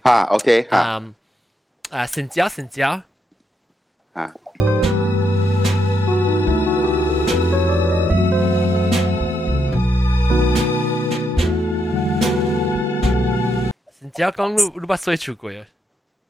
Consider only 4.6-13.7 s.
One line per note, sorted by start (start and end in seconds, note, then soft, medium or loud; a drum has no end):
4.60 4.81 G#2 medium
4.60 4.81 F3 soft
4.60 4.85 D#4 medium
4.60 4.85 G4 medium
4.60 4.80 A4 medium
4.60 4.82 A4 soft
4.60 4.84 B4 medium
4.60 4.67 C5 medium
4.60 4.85 D5 medium
4.60 4.81 G5 medium
4.60 4.81 D#6 medium
4.67 4.81 C5 medium
4.81 6.42 G2 medium
4.81 8.05 E3 medium
4.81 6.46 A3 soft
4.81 8.11 B3 medium
4.81 8.05 B4 medium
4.81 8.06 A5 medium
4.81 9.69 E6 medium
4.81 brush sweep soft
4.81 snare soft
4.86 6.83 G4 medium
4.86 5.17 B4 medium
5.64 snare soft
5.64 hi-hat pedal medium
6.08 6.26 F#4 medium
6.28 6.43 D#4 medium
6.46 7.24 D2 medium
6.46 8.08 A3 soft
6.46 6.50 E4 medium
6.46 brush sweep soft
6.51 8.12 E4 soft
6.67 6.96 F#4 medium
6.84 7.05 G4 medium
7.09 7.25 A4 medium
7.27 8.07 F2 medium
7.27 7.56 B4 medium
7.27 snare soft
7.27 hi-hat pedal soft
7.53 7.80 C#5 medium
7.69 7.89 D5 medium
7.92 8.07 D#5 medium
8.06 9.15 F#2 medium
8.06 9.72 E3 medium
8.06 9.73 A3 soft
8.06 9.71 A4 medium
8.06 8.36 E5 medium
8.06 9.71 F#5 medium
8.06 brush sweep soft
8.14 9.76 C4 soft
8.14 9.77 F#4 medium
8.32 8.50 C5 medium
8.92 snare soft
8.92 hi-hat pedal medium
9.20 9.45 E2 medium
9.47 9.72 C#2 medium
9.72 10.51 B1 medium
9.72 11.35 B4 medium
9.72 11.35 A5 medium
9.72 11.36 D#6 medium
9.72 brush sweep soft
10.30 11.39 D#3 medium
10.30 11.39 A3 soft
10.30 11.35 B3 medium
10.30 11.35 D#4 medium
10.30 11.39 F#4 medium
10.30 11.35 B4 medium
10.55 11.34 B2 medium
10.55 snare soft
10.55 hi-hat pedal soft
11.10 snare soft
11.36 12.70 E2 medium
11.36 13.71 A4 medium
11.36 13.71 F#5 medium
11.36 13.71 A5 medium
11.36 brush sweep soft
11.36 snare soft
11.43 11.93 A3 medium
11.43 12.19 E4 medium
11.43 12.18 F#4 soft
11.43 12.19 A4 medium
11.91 13.71 D3 soft
11.91 13.71 G3 soft
11.91 13.01 A3 soft
11.96 13.71 F#5 medium
12.21 13.00 B3 medium
12.21 13.00 G4 soft
12.21 13.00 B4 medium
12.21 snare soft
12.21 hi-hat pedal medium
12.26 13.01 F#4 medium
12.74 muted upright bass stroke soft
13.02 13.71 B1 medium
13.02 13.71 A3 soft
13.02 13.71 B3 soft
13.02 13.43 G4 soft
13.02 brush sweep soft
13.02 snare soft
13.44 13.69 G4 soft
13.65 13.71 A4 soft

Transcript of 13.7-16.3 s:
成交讲你你捌水出过啊？